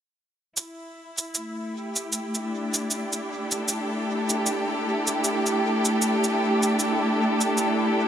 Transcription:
0.57 8.07 E4 medium
0.57 shaker soft
1.18 shaker soft
1.34 8.07 A3 medium
1.34 shaker soft
1.76 8.07 G4 medium
1.96 shaker soft
2.12 shaker soft
2.35 8.07 D4 medium
2.35 shaker soft
2.74 shaker soft
2.91 shaker soft
3.13 shaker soft
3.50 8.07 A4 medium
3.50 shaker soft
3.68 shaker soft
4.30 shaker soft
4.46 shaker soft
5.07 shaker soft
5.24 shaker soft
5.46 shaker soft
5.85 shaker soft
6.02 shaker soft
6.24 shaker soft
6.63 shaker soft
6.79 shaker soft
7.41 shaker soft
7.58 shaker soft

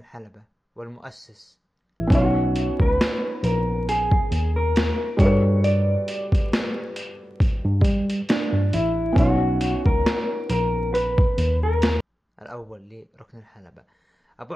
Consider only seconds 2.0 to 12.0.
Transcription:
2.00 2.14 E4 medium
2.07 2.68 B1 loud
2.07 5.14 B3 medium
2.07 5.15 C#4 medium
2.07 kick loud
2.12 5.16 D#4 medium
2.12 2.81 F#4 medium
2.12 5.17 C#5 medium
2.12 closed hi-hat medium
2.55 closed hi-hat medium
2.79 2.96 C#2 medium
2.79 3.44 B4 medium
2.79 kick medium
3.01 snare loud
3.01 closed hi-hat medium
3.43 4.18 A#1 medium
3.43 3.89 A#4 medium
3.43 closed hi-hat medium
3.89 4.56 G#4 loud
3.89 closed hi-hat medium
4.12 kick medium
4.31 4.89 D#2 medium
4.31 closed hi-hat medium
4.56 5.20 A#4 loud
4.76 snare loud
4.76 closed hi-hat medium
5.17 5.94 G2 loud
5.17 8.67 G3 medium
5.17 8.68 F#4 medium
5.17 5.64 C#5 loud
5.17 kick loud
5.17 closed hi-hat medium
5.22 8.70 A4 medium
5.22 8.71 B4 medium
5.64 7.36 D5 loud
5.64 closed hi-hat medium
6.08 closed hi-hat medium
6.32 kick medium
6.32 closed hi-hat soft
6.53 snare medium
6.53 closed hi-hat medium
6.96 closed hi-hat medium
7.40 kick medium
7.40 closed hi-hat medium
7.65 7.81 G2 medium
7.81 8.20 G3 medium
7.81 kick medium
7.81 closed hi-hat medium
8.10 closed hi-hat medium
8.29 8.74 D4 medium
8.29 snare loud
8.29 closed hi-hat medium
8.53 8.69 G2 medium
8.73 9.10 A1 medium
8.73 9.18 E4 medium
8.73 closed hi-hat medium
9.13 9.74 B1 loud
9.13 12.01 B3 medium
9.13 12.01 C#4 medium
9.13 kick loud
9.18 12.01 D#4 medium
9.18 9.86 F#4 medium
9.18 12.01 C#5 medium
9.18 closed hi-hat medium
9.61 closed hi-hat medium
9.85 10.02 C#2 medium
9.85 10.49 A#4 medium
9.85 kick medium
10.06 snare medium
10.06 closed hi-hat medium
10.50 11.24 A#1 medium
10.50 10.91 A#4 medium
10.50 closed hi-hat medium
10.94 11.63 B4 loud
10.94 closed hi-hat medium
11.18 kick medium
11.38 11.95 D#2 medium
11.38 closed hi-hat medium
11.63 12.01 A#4 loud
11.82 snare loud
11.82 closed hi-hat medium

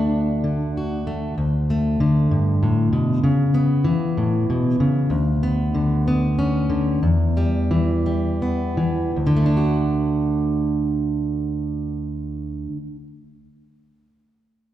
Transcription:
0.00 1.36 D2 medium
0.00 0.43 D3 medium
0.00 1.06 A3 soft
0.00 1.37 D4 medium
0.44 1.99 D3 medium
0.77 1.34 F#4 soft
1.07 1.34 A3 soft
1.38 2.30 D2 medium
1.70 3.21 A3 medium
2.00 3.24 D3 medium
2.31 2.62 G2 medium
2.63 2.92 A2 medium
2.93 3.23 B2 medium
3.24 3.86 C#3 medium
3.54 5.43 B3 medium
3.84 5.06 E3 medium
4.18 4.48 A2 medium
4.50 4.80 B2 medium
4.80 5.11 C#3 medium
5.10 7.02 D2 medium
5.43 6.07 B3 soft
5.75 6.68 D3 medium
6.08 7.00 B3 soft
6.39 6.99 C#4 soft
6.70 7.02 D3 medium
7.03 9.11 E2 medium
7.37 8.05 G3 soft
7.71 8.76 E3 medium
8.06 9.16 G3 soft
8.42 9.16 B3 soft
8.77 9.11 E3 medium
9.16 12.66 D2 medium
9.27 12.77 D3 medium
9.37 12.87 A3 soft
9.46 12.96 D4 medium
9.57 13.07 F#4 soft

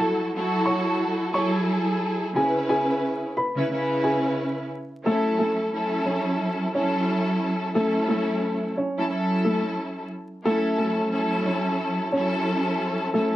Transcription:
0.00 0.28 F#3 medium
0.00 0.29 E4 medium
0.00 0.29 F#4 medium
0.00 0.29 A4 loud
0.00 0.63 A4 medium
0.00 0.63 A5 medium
0.35 1.29 F#3 medium
0.35 1.29 E4 medium
0.35 1.29 F#4 medium
0.35 1.29 A4 loud
0.66 0.97 C#5 medium
0.66 0.97 C#6 medium
1.32 2.28 F#3 loud
1.32 2.28 E4 medium
1.32 2.29 G#4 medium
1.32 2.29 A4 loud
1.32 1.53 C#5 medium
1.32 1.52 C#6 medium
2.34 3.30 C#3 medium
2.34 3.30 C#4 medium
2.34 3.30 E4 medium
2.34 2.67 G#4 medium
2.34 3.31 B4 loud
2.34 2.66 G#5 medium
2.69 3.33 G#4 medium
2.69 3.33 G#5 medium
3.37 3.68 B4 medium
3.37 3.67 B5 medium
3.56 3.68 C#3 loud
3.56 3.69 C#4 medium
3.56 3.69 E4 medium
3.56 3.70 B4 loud
3.70 4.65 C#3 loud
3.70 4.65 C#4 medium
3.70 4.65 E4 loud
3.70 4.65 B4 loud
4.04 4.22 G#4 medium
4.04 4.22 G#5 medium
5.05 5.68 F#3 medium
5.05 5.36 A3 medium
5.05 5.69 C#4 medium
5.05 5.69 E4 medium
5.05 5.36 A4 loud
5.05 5.69 A4 loud
5.39 6.03 A3 medium
5.39 6.02 A4 medium
5.72 6.67 F#3 medium
5.72 6.67 C#4 medium
5.72 6.68 E4 medium
5.72 6.68 A4 loud
6.06 6.37 C#4 medium
6.06 6.36 C#5 medium
6.74 7.68 F#3 loud
6.74 7.69 C#4 medium
6.74 6.93 C#4 medium
6.74 7.69 E4 medium
6.74 7.69 A4 loud
6.74 6.92 C#5 medium
7.74 8.69 F#3 medium
7.74 8.06 A3 medium
7.74 8.69 C#4 medium
7.74 8.70 E4 medium
7.74 8.05 A4 medium
7.74 8.70 A4 loud
8.08 8.72 A3 medium
8.08 8.72 A4 medium
8.77 9.08 C#4 medium
8.77 9.07 C#5 medium
8.97 9.07 F#3 loud
8.97 9.08 C#4 medium
8.97 9.08 E4 medium
8.97 9.09 A4 loud
9.08 10.04 F#3 medium
9.08 10.04 C#4 medium
9.08 10.04 E4 medium
9.08 10.04 A4 loud
9.45 9.63 A3 medium
9.45 9.62 A4 medium
10.45 11.08 F#3 medium
10.45 10.76 A3 medium
10.45 11.08 C#4 medium
10.45 11.08 E4 medium
10.45 10.75 A4 loud
10.45 11.09 A4 loud
10.78 11.42 A3 medium
10.78 11.42 A4 medium
11.12 12.06 F#3 medium
11.12 12.07 C#4 medium
11.12 12.07 E4 medium
11.12 12.07 A4 loud
11.46 11.77 C#4 medium
11.46 11.76 C#5 medium
12.12 13.08 F#3 loud
12.12 12.31 C#4 medium
12.12 13.08 C#4 medium
12.12 13.08 E4 medium
12.12 13.09 A4 loud
12.12 12.31 C#5 medium
13.14 13.36 F#3 medium
13.14 13.36 A3 medium
13.14 13.36 C#4 medium
13.14 13.36 E4 medium
13.14 13.36 A4 medium
13.14 13.36 A4 loud

